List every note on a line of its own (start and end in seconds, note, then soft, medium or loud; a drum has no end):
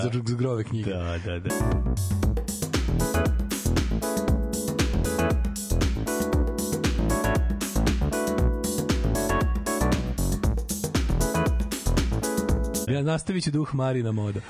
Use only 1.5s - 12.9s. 1.60 1.76 A1 loud
1.60 1.76 A3 medium
1.60 1.76 D4 medium
1.60 1.77 E4 medium
1.60 1.77 F#4 medium
1.60 1.77 D5 medium
1.60 mid tom medium
1.72 kick loud
1.72 mid tom medium
1.72 high conga medium
1.86 1.93 B1 medium
1.86 mid tom medium
1.97 mid tom medium
1.97 open hi-hat medium
2.11 mid tom medium
2.11 high conga medium
2.23 2.32 A1 loud
2.23 kick loud
2.23 closed hi-hat soft
2.23 cabasa medium
2.37 high bongo medium
2.37 cabasa soft
2.48 open hi-hat loud
2.48 high conga medium
2.48 cabasa medium
2.62 closed hi-hat medium
2.62 high bongo medium
2.62 low conga medium
2.62 cabasa soft
2.73 kick loud
2.73 snare loud
2.73 closed hi-hat medium
2.73 cabasa medium
2.88 3.04 E1 loud
2.88 high conga medium
2.88 low conga medium
2.88 cabasa soft
2.99 3.11 A3 medium
2.99 3.11 C#4 medium
2.99 3.11 E4 medium
2.99 3.11 G#4 medium
2.99 3.11 B4 medium
2.99 open hi-hat medium
2.99 cabasa medium
3.14 3.21 E2 medium
3.14 3.24 A3 medium
3.14 3.24 C#4 medium
3.14 3.24 E4 medium
3.14 3.24 G#4 medium
3.14 3.24 B4 loud
3.14 closed hi-hat medium
3.14 cabasa soft
3.25 kick loud
3.25 closed hi-hat soft
3.25 cabasa medium
3.39 high conga medium
3.39 cabasa soft
3.50 snare medium
3.50 open hi-hat loud
3.50 cabasa medium
3.65 3.81 E1 loud
3.65 closed hi-hat medium
3.65 cabasa soft
3.76 kick loud
3.76 snare loud
3.76 closed hi-hat soft
3.76 high conga medium
3.76 cabasa soft
3.90 3.98 A1 medium
3.90 cabasa soft
4.02 5.02 A3 medium
4.02 5.02 C#4 medium
4.02 5.02 E4 medium
4.02 5.03 G#4 medium
4.02 5.03 B4 medium
4.02 open hi-hat medium
4.02 cabasa medium
4.16 closed hi-hat medium
4.16 high conga medium
4.16 cabasa soft
4.28 4.37 A1 loud
4.28 kick loud
4.28 closed hi-hat soft
4.28 cabasa soft
4.43 cabasa soft
4.53 open hi-hat loud
4.53 high conga medium
4.53 cabasa medium
4.68 closed hi-hat medium
4.68 high bongo medium
4.68 low conga medium
4.68 cabasa soft
4.79 kick loud
4.79 snare loud
4.79 closed hi-hat medium
4.79 cabasa medium
4.93 5.04 E1 loud
4.93 high conga medium
4.93 low conga medium
4.93 cabasa soft
5.04 5.16 E2 soft
5.04 5.16 A3 medium
5.04 5.16 C#4 medium
5.04 5.16 E4 medium
5.04 5.16 G#4 medium
5.04 5.16 B4 medium
5.04 open hi-hat medium
5.04 cabasa medium
5.18 5.27 E2 medium
5.18 5.28 A3 medium
5.18 5.29 C#4 medium
5.18 5.29 E4 medium
5.18 5.29 G#4 medium
5.18 5.29 B4 loud
5.18 closed hi-hat medium
5.18 cabasa soft
5.30 kick loud
5.30 closed hi-hat medium
5.30 cabasa soft
5.45 high conga loud
5.45 cabasa soft
5.56 open hi-hat loud
5.56 cabasa medium
5.70 5.86 E1 medium
5.70 closed hi-hat medium
5.70 cabasa soft
5.81 kick loud
5.81 snare loud
5.81 closed hi-hat soft
5.81 high conga medium
5.81 cabasa soft
5.95 6.03 A1 medium
5.95 cabasa soft
6.06 7.07 A3 medium
6.06 7.07 D4 medium
6.06 7.07 E4 medium
6.06 7.07 F#4 medium
6.06 7.08 B4 medium
6.06 open hi-hat medium
6.06 cabasa medium
6.20 closed hi-hat medium
6.20 high conga loud
6.20 cabasa soft
6.32 6.42 D2 loud
6.32 kick loud
6.32 closed hi-hat soft
6.32 cabasa soft
6.47 high bongo soft
6.47 cabasa soft
6.58 open hi-hat loud
6.58 high conga medium
6.58 cabasa medium
6.72 closed hi-hat medium
6.72 high bongo medium
6.72 low conga medium
6.72 cabasa soft
6.84 kick loud
6.84 snare loud
6.84 closed hi-hat soft
6.84 cabasa soft
6.98 7.14 A1 loud
6.98 high conga medium
6.98 low conga medium
6.98 cabasa soft
7.09 7.21 A3 medium
7.09 7.21 D4 medium
7.09 7.21 E4 medium
7.09 7.21 F#4 medium
7.09 7.21 C#5 medium
7.09 open hi-hat medium
7.09 cabasa medium
7.24 7.32 A1 medium
7.24 7.34 A3 medium
7.24 7.34 D4 medium
7.24 7.34 E4 medium
7.24 7.34 F#4 medium
7.24 7.34 C#5 loud
7.24 closed hi-hat medium
7.24 cabasa soft
7.35 kick loud
7.35 closed hi-hat soft
7.35 cabasa soft
7.50 high conga medium
7.50 cabasa soft
7.61 snare medium
7.61 open hi-hat loud
7.61 cabasa medium
7.76 7.91 A1 loud
7.76 closed hi-hat medium
7.76 cabasa soft
7.87 kick loud
7.87 snare loud
7.87 closed hi-hat soft
7.87 high conga medium
7.87 cabasa soft
8.01 8.09 D2 medium
8.01 cabasa soft
8.11 9.12 A3 medium
8.11 9.12 D4 medium
8.11 9.12 E4 medium
8.11 9.13 F#4 medium
8.11 9.13 B4 medium
8.11 open hi-hat medium
8.11 cabasa medium
8.27 closed hi-hat medium
8.27 high conga medium
8.27 cabasa soft
8.38 8.47 B1 loud
8.38 kick loud
8.38 closed hi-hat soft
8.38 cabasa soft
8.53 cabasa soft
8.64 open hi-hat loud
8.64 high conga loud
8.64 cabasa medium
8.78 closed hi-hat medium
8.78 high bongo medium
8.78 low conga medium
8.78 cabasa soft
8.90 kick loud
8.90 snare loud
8.90 closed hi-hat soft
8.90 cabasa medium
9.04 9.15 A1 loud
9.04 high conga medium
9.04 low conga medium
9.04 cabasa soft
9.15 9.27 F#1 soft
9.15 9.26 A3 medium
9.15 9.26 D4 medium
9.15 9.26 E4 medium
9.15 9.26 F#4 medium
9.15 9.26 C#5 medium
9.15 open hi-hat medium
9.15 cabasa medium
9.29 9.37 F#1 medium
9.29 9.39 A3 medium
9.29 9.39 D4 medium
9.29 9.39 E4 medium
9.29 9.39 F#4 medium
9.29 9.39 C#5 loud
9.29 closed hi-hat medium
9.29 cabasa soft
9.40 kick loud
9.40 closed hi-hat soft
9.40 cabasa soft
9.55 high conga medium
9.55 cabasa soft
9.66 9.77 A3 medium
9.66 9.77 D4 medium
9.66 9.78 E4 medium
9.66 9.78 F#4 medium
9.66 9.78 C#5 medium
9.66 open hi-hat loud
9.66 cabasa medium
9.80 10.11 B1 medium
9.80 9.97 A3 medium
9.80 9.97 D4 medium
9.80 9.97 E4 medium
9.80 9.97 F#4 medium
9.80 9.97 D5 medium
9.80 closed hi-hat medium
9.80 cabasa soft
9.92 kick loud
9.92 snare loud
9.92 closed hi-hat soft
9.92 high conga medium
9.92 cabasa soft
10.07 cabasa soft
10.18 10.35 F#1 medium
10.18 open hi-hat medium
10.18 cabasa medium
10.32 closed hi-hat medium
10.32 high conga medium
10.32 cabasa soft
10.43 10.53 A1 loud
10.43 kick loud
10.43 closed hi-hat soft
10.43 cabasa soft
10.57 high bongo soft
10.57 cabasa soft
10.69 open hi-hat loud
10.69 high conga medium
10.69 cabasa medium
10.83 closed hi-hat medium
10.83 high bongo medium
10.83 low conga medium
10.83 cabasa soft
10.95 kick loud
10.95 snare loud
10.95 closed hi-hat soft
10.95 cabasa medium
10.95 cabasa soft
11.09 11.24 E1 loud
11.09 high conga medium
11.09 low conga medium
11.09 cabasa soft
11.20 11.31 A3 medium
11.20 11.31 C#4 medium
11.20 11.31 E4 medium
11.20 11.31 G#4 medium
11.20 11.32 B4 medium
11.20 open hi-hat medium
11.20 cabasa medium
11.34 11.42 E2 medium
11.34 11.44 A3 medium
11.34 11.44 C#4 medium
11.34 11.44 E4 medium
11.34 11.44 G#4 medium
11.34 11.44 B4 loud
11.34 closed hi-hat medium
11.34 cabasa soft
11.46 kick loud
11.46 closed hi-hat soft
11.46 cabasa medium
11.46 cabasa soft
11.59 high conga medium
11.59 cabasa soft
11.61 cabasa soft
11.72 snare medium
11.72 open hi-hat loud
11.72 cabasa loud
11.72 cabasa medium
11.86 12.01 E1 loud
11.86 closed hi-hat medium
11.86 cabasa soft
11.97 kick loud
11.97 snare loud
11.97 closed hi-hat soft
11.97 high conga medium
11.97 cabasa medium
11.97 cabasa soft
12.12 12.19 A1 medium
12.12 cabasa soft
12.22 12.87 A3 medium
12.22 12.87 C#4 medium
12.22 12.87 E4 medium
12.22 12.87 G#4 medium
12.22 12.87 B4 medium
12.22 open hi-hat medium
12.22 cabasa medium
12.37 closed hi-hat medium
12.37 high conga medium
12.37 cabasa soft
12.49 12.58 A1 loud
12.49 kick loud
12.49 closed hi-hat soft
12.49 cabasa soft
12.64 cabasa soft
12.74 open hi-hat loud
12.74 high conga medium
12.74 cabasa loud
12.74 cabasa medium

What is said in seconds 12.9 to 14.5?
Ja nastavit ću duh Marina moda.